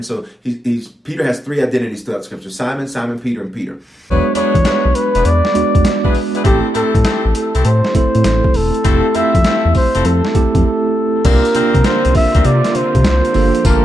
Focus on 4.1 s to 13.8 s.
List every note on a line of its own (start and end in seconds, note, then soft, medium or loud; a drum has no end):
4.10 4.22 E1 loud
4.10 5.11 G#3 medium
4.10 4.27 B3 medium
4.10 5.08 B3 medium
4.10 4.27 D4 medium
4.10 5.08 D4 medium
4.10 4.27 E4 medium
4.10 5.08 F#4 medium
4.10 4.27 G#4 medium
4.10 4.27 B4 medium
4.10 4.35 C#5 loud
4.35 4.43 E2 soft
4.35 4.57 B3 medium
4.35 4.57 D4 medium
4.35 4.57 E4 medium
4.35 4.57 G#4 medium
4.35 4.57 B4 medium
4.35 4.97 C#5 loud
4.35 closed hi-hat medium
4.55 4.63 E2 loud
4.55 kick medium
4.55 closed hi-hat medium
4.65 4.87 B3 medium
4.65 4.87 D4 medium
4.65 4.87 E4 medium
4.65 4.87 G#4 medium
4.65 4.87 B4 medium
4.65 snare loud
4.65 closed hi-hat medium
4.85 4.93 B1 medium
4.95 5.27 B4 loud
4.95 closed hi-hat medium
5.14 5.23 E1 medium
5.14 5.29 B3 medium
5.14 5.29 D4 medium
5.14 5.29 E4 medium
5.14 5.29 G#4 medium
5.14 5.29 B4 medium
5.14 closed hi-hat medium
5.25 5.42 E2 loud
5.25 6.15 D5 loud
5.25 closed hi-hat medium
5.45 snare medium
5.54 5.63 E2 soft
5.54 6.34 G#3 medium
5.54 6.35 B3 medium
5.54 6.35 D4 medium
5.54 6.35 F#4 medium
5.54 closed hi-hat medium
5.75 5.83 E2 loud
5.75 kick medium
5.75 closed hi-hat soft
5.85 snare loud
5.85 closed hi-hat medium
6.05 6.19 B3 medium
6.05 6.19 D4 medium
6.05 6.19 E4 medium
6.05 6.19 G#4 medium
6.05 6.19 B4 medium
6.05 kick medium
6.15 open hi-hat medium
6.34 6.49 B3 medium
6.34 6.49 D4 medium
6.34 6.43 E4 medium
6.34 6.49 G#4 medium
6.34 6.49 B4 medium
6.34 closed hi-hat soft
6.44 6.62 A1 loud
6.44 7.48 A3 medium
6.44 6.67 A3 medium
6.44 6.67 C4 medium
6.44 7.48 C4 medium
6.44 6.67 E4 medium
6.44 7.48 E4 medium
6.44 6.67 G4 medium
6.44 7.48 G4 medium
6.44 6.59 G4 medium
6.44 6.67 A4 loud
6.44 kick loud
6.44 closed hi-hat medium
6.75 6.83 A2 soft
6.75 6.97 A3 medium
6.75 6.97 C4 medium
6.75 6.97 E4 medium
6.75 6.97 G4 medium
6.75 6.97 A4 medium
6.75 7.31 A4 medium
6.75 closed hi-hat medium
6.95 7.03 A2 medium
6.95 kick loud
6.95 closed hi-hat soft
7.05 7.27 A3 medium
7.05 7.27 C4 medium
7.05 7.27 E4 medium
7.05 7.27 G4 medium
7.05 7.27 A4 medium
7.05 snare loud
7.05 closed hi-hat medium
7.25 7.33 A1 medium
7.35 7.67 A4 medium
7.35 closed hi-hat medium
7.55 7.63 C2 medium
7.55 7.69 A3 medium
7.55 7.69 C4 medium
7.55 7.69 E4 medium
7.55 7.69 G4 medium
7.55 7.69 A4 medium
7.55 closed hi-hat medium
7.65 7.82 A2 loud
7.65 7.95 C5 loud
7.65 closed hi-hat medium
7.85 snare medium
7.95 8.03 A2 soft
7.95 8.75 A3 medium
7.95 8.75 C4 medium
7.95 8.75 E4 medium
7.95 8.75 A4 medium
7.95 8.58 C5 medium
7.95 kick medium
7.95 closed hi-hat medium
8.15 8.23 A2 loud
8.15 closed hi-hat soft
8.24 8.42 A1 loud
8.24 snare loud
8.24 closed hi-hat medium
8.44 kick loud
8.54 8.72 E1 medium
8.54 9.18 A4 loud
8.54 open hi-hat medium
8.74 closed hi-hat soft
8.85 9.02 F1 loud
8.85 9.88 A3 medium
8.85 9.07 A3 loud
8.85 9.07 C4 medium
8.85 9.88 C4 medium
8.85 9.07 E4 medium
8.85 9.88 E4 medium
8.85 9.07 F4 medium
8.85 9.89 G4 medium
8.85 9.07 A4 loud
8.85 kick loud
8.85 closed hi-hat medium
9.15 9.23 F2 soft
9.15 9.37 A3 medium
9.15 9.37 C4 medium
9.15 9.37 E4 medium
9.15 9.37 F4 medium
9.15 9.37 A4 medium
9.15 9.75 E5 loud
9.15 closed hi-hat medium
9.35 9.43 F2 loud
9.35 kick loud
9.35 closed hi-hat medium
9.44 9.67 A3 medium
9.44 9.67 C4 medium
9.44 9.67 E4 medium
9.44 9.67 F4 medium
9.44 9.67 A4 medium
9.44 snare loud
9.44 closed hi-hat medium
9.65 9.74 E2 medium
9.75 10.08 C5 loud
9.75 kick medium
9.75 open hi-hat medium
9.95 10.03 F1 medium
9.95 10.09 A3 medium
9.95 10.09 C4 medium
9.95 10.09 E4 medium
9.95 10.09 F4 medium
9.95 10.09 A4 medium
9.95 closed hi-hat medium
10.05 10.22 F2 loud
10.05 10.65 A4 loud
10.05 closed hi-hat medium
10.25 snare medium
10.35 10.43 F2 soft
10.35 11.15 A3 medium
10.35 11.15 C4 medium
10.35 11.15 E4 medium
10.35 11.15 G4 medium
10.35 kick medium
10.35 closed hi-hat medium
10.55 10.63 F2 medium
10.55 kick medium
10.55 closed hi-hat soft
10.66 11.27 A4 medium
11.25 11.42 C2 loud
11.25 13.33 D3 medium
11.25 13.84 A#3 medium
11.25 11.52 A#3 medium
11.25 11.47 A#3 medium
11.25 11.47 C4 medium
11.25 13.33 C4 medium
11.25 11.47 D4 medium
11.25 11.52 D4 medium
11.25 13.33 F4 medium
11.25 11.47 F4 medium
11.25 11.52 F4 medium
11.25 11.52 G4 medium
11.25 11.47 A#4 medium
11.25 11.87 A#4 loud
11.25 kick loud
11.25 closed hi-hat medium
11.25 crash medium
11.45 closed hi-hat medium
11.55 11.63 C3 medium
11.55 12.58 A#3 medium
11.55 11.77 A#3 medium
11.55 11.77 C4 medium
11.55 11.77 D4 medium
11.55 12.58 D4 medium
11.55 11.77 F4 medium
11.55 12.58 F4 medium
11.55 11.77 A#4 medium
11.55 12.59 A#4 medium
11.55 closed hi-hat medium
11.74 11.83 C3 loud
11.74 kick loud
11.74 closed hi-hat medium
11.84 12.07 A#3 medium
11.84 12.07 C4 medium
11.84 12.07 D4 medium
11.84 12.07 F4 medium
11.84 12.07 A#4 medium
11.84 12.15 C5 loud
11.84 snare loud
11.84 closed hi-hat medium
12.05 12.13 C2 medium
12.05 closed hi-hat medium
12.15 12.47 E5 loud
12.15 kick loud
12.15 open hi-hat medium
12.35 12.43 D2 medium
12.35 12.49 A#3 medium
12.35 12.49 C4 medium
12.35 12.49 D4 medium
12.35 12.49 F4 medium
12.35 12.49 A#4 medium
12.35 kick loud
12.35 closed hi-hat medium
12.45 12.62 C3 medium
12.45 12.77 D5 loud
12.45 closed hi-hat medium
12.65 snare medium
12.65 closed hi-hat soft
12.75 12.83 C3 soft
12.75 13.68 C5 loud
12.75 closed hi-hat medium
12.95 13.03 C3 loud
12.95 kick loud
12.95 closed hi-hat soft
13.04 13.22 C2 loud
13.04 snare loud
13.04 closed hi-hat medium
13.25 closed hi-hat soft
13.34 13.52 G1 loud
13.34 13.84 F3 medium
13.34 13.84 G3 medium
13.34 13.84 A#3 medium
13.34 13.84 D4 medium
13.34 13.84 F4 medium
13.34 13.84 G4 medium
13.34 13.84 A4 loud
13.34 open hi-hat medium
13.55 closed hi-hat medium
13.65 13.82 G1 loud
13.65 13.84 A3 medium
13.65 13.84 A#3 medium
13.65 13.84 F4 medium
13.65 13.84 G4 medium
13.65 13.84 A4 loud
13.65 13.84 A#4 loud
13.65 kick loud
13.65 closed hi-hat medium
13.65 tambourine medium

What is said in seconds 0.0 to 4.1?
So he, he's Peter has three identities throughout Scripture: Simon, Simon, Peter, and Peter.